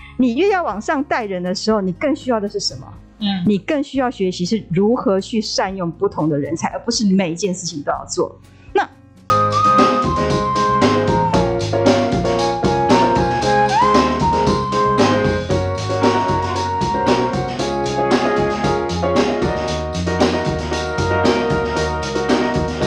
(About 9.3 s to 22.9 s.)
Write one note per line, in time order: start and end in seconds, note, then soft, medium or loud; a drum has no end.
9.30 9.59 G#1 loud
9.30 9.49 G#3 medium
9.30 9.49 C4 medium
9.30 9.50 D#4 medium
9.30 9.50 G#4 medium
9.30 9.50 C5 medium
9.30 9.49 D#6 loud
9.50 10.00 D#6 loud
9.50 closed hi-hat medium
9.50 tambourine medium
9.64 9.88 C2 medium
9.64 9.96 G#3 medium
9.64 9.97 C4 medium
9.64 9.97 D#4 medium
9.64 9.97 G#4 medium
9.64 9.97 C5 medium
9.64 closed hi-hat medium
9.77 9.92 C4 medium
9.77 9.93 D#4 medium
9.77 9.93 G#4 medium
9.77 9.93 C5 loud
9.77 snare loud
9.77 closed hi-hat medium
9.77 tambourine loud
9.91 snare soft
10.02 10.15 D#2 loud
10.02 10.28 C6 loud
10.02 kick medium
10.02 closed hi-hat medium
10.02 tambourine soft
10.16 10.29 D#2 medium
10.16 10.41 G#3 medium
10.16 10.41 C4 medium
10.16 10.41 D#4 medium
10.16 10.41 G#4 medium
10.16 10.41 D#5 medium
10.16 snare soft
10.16 closed hi-hat medium
10.30 10.63 C2 loud
10.30 11.04 C6 medium
10.30 kick medium
10.30 closed hi-hat medium
10.30 tambourine loud
10.55 10.79 G#3 medium
10.55 10.79 C4 medium
10.55 10.80 D#4 medium
10.55 10.80 G#4 medium
10.55 10.80 C5 medium
10.55 closed hi-hat medium
10.55 tambourine medium
10.68 10.80 C2 loud
10.81 11.04 G#1 loud
10.81 10.97 C4 medium
10.81 10.97 D#4 medium
10.81 10.97 G#4 medium
10.81 10.97 C5 medium
10.81 snare loud
10.81 closed hi-hat loud
10.81 tambourine loud
10.94 11.18 G#3 medium
10.94 11.19 C4 medium
10.94 11.19 D#4 medium
10.94 11.19 G#4 medium
10.94 11.19 C5 medium
11.07 11.30 A1 loud
11.07 11.55 A#5 medium
11.07 kick loud
11.07 closed hi-hat medium
11.07 tambourine medium
11.33 11.56 A#1 loud
11.33 11.57 A#3 medium
11.33 11.57 C#4 medium
11.33 11.58 F4 medium
11.33 11.58 A#4 medium
11.33 11.58 C#5 medium
11.33 kick loud
11.33 closed hi-hat loud
11.33 tambourine medium
11.59 12.04 G#1 medium
11.59 closed hi-hat medium
11.59 tambourine medium
11.72 12.05 A#3 medium
11.72 12.05 C#4 medium
11.72 12.05 F4 medium
11.72 12.05 A#4 medium
11.72 12.05 C#5 medium
11.85 12.00 C#4 loud
11.85 12.01 F4 loud
11.85 12.01 A#4 loud
11.85 12.01 C#5 loud
11.85 12.35 F5 medium
11.85 snare loud
11.85 closed hi-hat medium
11.85 tambourine loud
12.00 snare soft
12.11 12.57 A#1 medium
12.11 kick medium
12.11 closed hi-hat medium
12.11 tambourine soft
12.24 12.48 A#3 medium
12.24 12.48 C#4 medium
12.24 12.49 F4 medium
12.24 12.49 A#4 medium
12.24 12.49 C#5 medium
12.24 snare soft
12.24 closed hi-hat medium
12.38 12.62 G#5 medium
12.38 closed hi-hat medium
12.38 tambourine loud
12.63 12.86 C2 loud
12.63 12.87 A#3 medium
12.63 12.87 C#4 medium
12.63 12.87 F4 medium
12.63 12.88 A#4 medium
12.63 12.87 C#5 medium
12.63 12.93 G#5 medium
12.63 kick medium
12.63 closed hi-hat medium
12.63 tambourine medium
12.89 13.12 A#1 loud
12.89 13.04 C#4 loud
12.89 13.05 F4 medium
12.89 13.05 A#4 loud
12.89 13.05 C#5 loud
12.89 13.10 A#5 loud
12.89 snare loud
12.89 closed hi-hat loud
12.89 tambourine loud
13.02 13.27 A#3 medium
13.02 13.26 C#4 medium
13.02 13.27 F4 medium
13.02 13.27 A#4 medium
13.02 13.27 C5 medium
13.10 13.19 A#5 medium
13.15 13.38 B1 medium
13.15 13.43 G#5 loud
13.15 kick loud
13.15 closed hi-hat medium
13.15 tambourine medium
13.29 snare soft
13.41 13.75 C2 loud
13.41 13.66 G#3 medium
13.41 13.66 C4 medium
13.41 13.66 D#4 medium
13.41 13.66 G#4 medium
13.41 13.66 C5 medium
13.41 closed hi-hat loud
13.41 tambourine medium
13.45 13.68 G#5 loud
13.66 14.17 C6 loud
13.66 closed hi-hat medium
13.66 tambourine medium
13.81 13.94 C#2 medium
13.81 14.13 G#3 medium
13.81 14.13 C4 medium
13.81 14.13 D#4 medium
13.81 14.13 G#4 medium
13.81 14.13 C5 medium
13.81 closed hi-hat medium
13.94 14.16 D#2 loud
13.94 14.09 C4 medium
13.94 14.09 D#4 medium
13.94 14.09 G#4 medium
13.94 14.10 C5 medium
13.94 snare loud
13.94 closed hi-hat loud
13.94 tambourine loud
14.08 snare soft
14.19 14.43 D#2 medium
14.19 14.49 A#5 loud
14.19 kick medium
14.19 closed hi-hat medium
14.19 tambourine soft
14.32 14.56 G#3 medium
14.32 14.57 C4 medium
14.32 14.57 D#4 medium
14.32 14.57 G#4 medium
14.32 14.57 A#4 medium
14.32 snare soft
14.32 closed hi-hat medium
14.46 14.80 C2 medium
14.46 15.25 C6 loud
14.46 kick loud
14.46 closed hi-hat medium
14.46 tambourine loud
14.72 14.96 G#3 medium
14.72 14.96 C4 medium
14.72 14.96 D#4 medium
14.72 14.96 G#4 medium
14.72 14.96 C5 medium
14.72 closed hi-hat medium
14.72 tambourine medium
14.85 14.96 C2 medium
14.98 15.21 G#1 medium
14.98 15.13 C4 medium
14.98 15.13 D#4 medium
14.98 15.13 G#4 medium
14.98 15.13 C5 loud
14.98 snare loud
14.98 closed hi-hat loud
14.98 tambourine medium
15.11 15.35 G#3 medium
15.11 15.35 C4 medium
15.11 15.35 D#4 medium
15.11 15.35 G#4 medium
15.11 15.35 C5 loud
15.24 15.47 F1 medium
15.24 kick medium
15.24 open hi-hat medium
15.24 tambourine medium
15.49 15.73 F#1 loud
15.49 17.29 C#3 medium
15.49 17.29 F#3 medium
15.49 17.29 A#3 medium
15.49 15.74 C#4 medium
15.49 17.29 F#4 medium
15.49 15.74 F#4 medium
15.49 15.74 A#4 medium
15.49 15.74 C#5 medium
15.49 kick loud
15.49 closed hi-hat loud
15.49 tambourine medium
15.75 16.21 G#1 medium
15.75 closed hi-hat medium
15.75 tambourine soft
15.89 16.05 C#4 medium
15.89 16.05 F#4 medium
15.89 16.06 A#4 medium
15.89 16.06 C#5 medium
15.89 closed hi-hat medium
16.01 16.17 C#4 medium
16.01 16.17 F#4 medium
16.01 16.17 A#4 medium
16.01 16.18 C#5 medium
16.01 16.44 A#5 medium
16.01 snare loud
16.01 closed hi-hat medium
16.01 tambourine medium
16.14 16.39 C#4 medium
16.14 16.39 F#4 medium
16.14 16.39 A#4 medium
16.14 16.40 D#5 medium
16.14 snare soft
16.28 16.74 F#1 medium
16.28 kick medium
16.28 closed hi-hat medium
16.28 tambourine soft
16.42 snare soft
16.42 closed hi-hat medium
16.49 16.57 C6 medium
16.55 16.79 C#4 medium
16.55 16.79 F#4 medium
16.55 16.79 A#4 medium
16.55 16.79 C#5 medium
16.55 17.33 A#5 loud
16.55 closed hi-hat medium
16.55 tambourine loud
16.80 17.03 C#2 medium
16.80 kick medium
16.80 closed hi-hat medium
16.80 tambourine soft
16.94 17.10 C#4 medium
16.94 17.10 F#4 medium
16.94 17.10 A#4 medium
16.94 17.10 C5 medium
17.06 17.29 B1 medium
17.06 17.21 C#4 medium
17.06 17.22 F#4 medium
17.06 17.22 A#4 medium
17.06 17.22 C#5 medium
17.06 snare loud
17.06 closed hi-hat loud
17.06 tambourine medium
17.19 17.44 C#4 medium
17.19 17.44 F#4 medium
17.19 17.44 A#4 medium
17.19 17.44 C5 medium
17.33 17.55 C2 medium
17.33 17.58 F#5 medium
17.33 kick medium
17.33 closed hi-hat medium
17.33 tambourine soft
17.47 snare soft
17.59 17.81 C#2 medium
17.59 19.13 F3 medium
17.59 19.13 G#3 medium
17.59 17.83 C#4 medium
17.59 19.13 C#4 medium
17.59 17.83 F4 medium
17.59 17.83 G#4 medium
17.59 19.13 G#4 loud
17.59 17.83 C#5 medium
17.59 19.38 G#5 medium
17.59 closed hi-hat medium
17.59 tambourine medium
17.84 18.30 C2 medium
17.84 closed hi-hat medium
17.84 tambourine medium
17.98 18.14 C#4 medium
17.98 18.14 F4 medium
17.98 18.14 G#4 medium
17.98 18.14 C#5 medium
18.10 18.26 C#4 medium
18.10 18.26 F4 medium
18.10 18.26 G#4 medium
18.10 18.27 C#5 medium
18.10 snare loud
18.10 closed hi-hat medium
18.10 tambourine loud
18.24 18.48 C#4 medium
18.24 18.49 F4 medium
18.24 18.49 G#4 medium
18.24 18.49 D#5 loud
18.36 18.83 C#2 medium
18.36 kick medium
18.36 closed hi-hat medium
18.36 tambourine soft
18.50 snare soft
18.50 closed hi-hat soft
18.63 18.87 C#4 medium
18.63 18.87 F4 medium
18.63 18.88 G#4 medium
18.63 18.88 A#4 medium
18.63 kick medium
18.63 closed hi-hat medium
18.63 tambourine medium
18.89 19.12 F2 medium
18.89 closed hi-hat medium
18.89 tambourine medium
19.03 19.19 C#4 medium
19.03 19.19 F4 medium
19.03 19.19 G#4 medium
19.03 19.19 C#5 loud
19.15 19.27 C#2 medium
19.15 19.30 C#4 medium
19.15 19.31 F4 medium
19.15 19.31 G#4 medium
19.15 19.31 C#5 medium
19.15 snare loud
19.15 closed hi-hat medium
19.15 tambourine loud
19.28 19.42 C#4 medium
19.28 19.42 F4 medium
19.28 19.42 G#4 medium
19.28 19.42 D#5 medium
19.41 19.53 D#2 medium
19.41 19.94 D#4 medium
19.41 19.94 F#4 medium
19.41 19.94 A#4 medium
19.41 19.48 D5 medium
19.41 kick medium
19.41 closed hi-hat medium
19.41 tambourine medium
19.49 19.97 D#5 loud
19.54 19.66 D2 medium
19.54 snare soft
19.68 19.90 D#2 medium
19.68 closed hi-hat medium
19.68 tambourine medium
19.93 20.39 F2 loud
19.93 closed hi-hat medium
19.93 tambourine medium
20.06 20.23 D#4 medium
20.06 20.23 F#4 medium
20.06 20.23 A#4 medium
20.06 20.23 D#5 loud
20.06 closed hi-hat soft
20.19 20.34 D#4 medium
20.19 20.35 F#4 medium
20.19 20.35 A#4 medium
20.19 20.35 D#5 loud
20.19 snare loud
20.19 closed hi-hat medium
20.19 tambourine loud
20.32 20.57 D#4 medium
20.32 20.57 F#4 medium
20.32 20.57 A#4 medium
20.32 20.57 D#5 loud
20.32 snare soft
20.44 20.91 D#2 loud
20.44 22.86 F#3 medium
20.44 22.86 A#3 medium
20.44 22.86 D#4 medium
20.44 22.86 A#4 loud
20.44 kick medium
20.44 closed hi-hat medium
20.44 tambourine soft
20.58 snare soft
20.58 closed hi-hat soft
20.71 20.96 D#4 medium
20.71 20.96 F#4 medium
20.71 20.96 A#4 medium
20.71 20.96 D#5 loud
20.71 closed hi-hat medium
20.71 tambourine loud
20.98 21.21 F#2 medium
20.98 kick medium
20.98 closed hi-hat medium
20.98 tambourine medium
21.10 21.27 D#4 medium
21.10 21.27 F#4 medium
21.10 21.27 A#4 medium
21.10 21.27 D#5 medium
21.24 21.47 C#2 medium
21.24 21.39 D#4 medium
21.24 21.39 F#4 loud
21.24 21.40 A#4 medium
21.24 21.40 D#5 medium
21.24 snare loud
21.24 closed hi-hat loud
21.24 tambourine medium
21.37 21.61 D#4 medium
21.37 21.61 F#4 medium
21.37 21.61 A#4 medium
21.37 21.61 D#5 medium
21.50 21.73 D2 medium
21.50 kick medium
21.50 closed hi-hat medium
21.50 tambourine soft
21.64 snare soft
21.75 21.99 D#2 medium
21.75 22.00 D#4 medium
21.75 22.00 F#4 medium
21.75 22.00 A#4 medium
21.75 22.00 D#5 loud
21.75 closed hi-hat loud
21.75 tambourine medium
22.02 22.47 C#2 medium
22.02 closed hi-hat medium
22.02 tambourine soft
22.15 22.31 D#4 medium
22.15 22.31 F#4 medium
22.15 22.32 A#4 medium
22.15 22.32 D#5 medium
22.15 closed hi-hat soft
22.29 22.44 D#4 medium
22.29 22.44 F#4 medium
22.29 22.44 A#4 medium
22.29 22.44 D#5 medium
22.29 snare loud
22.29 closed hi-hat medium
22.29 tambourine loud
22.40 22.65 D#4 medium
22.40 22.65 F#4 medium
22.40 22.65 A#4 medium
22.40 22.65 D#5 loud
22.40 snare soft
22.54 22.86 D#2 medium
22.54 kick medium
22.54 closed hi-hat medium
22.54 tambourine soft
22.68 snare soft
22.68 closed hi-hat soft
22.80 22.86 D#4 medium
22.80 22.86 F#4 medium
22.80 22.86 A#4 medium
22.80 22.86 D#5 loud
22.80 kick medium
22.80 closed hi-hat medium
22.80 tambourine loud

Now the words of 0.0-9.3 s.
你越要往上带人的时候，你更需要的是什么？嗯，你更需要学习是如何去善用不同的人才，而不是每一件事情都要做。那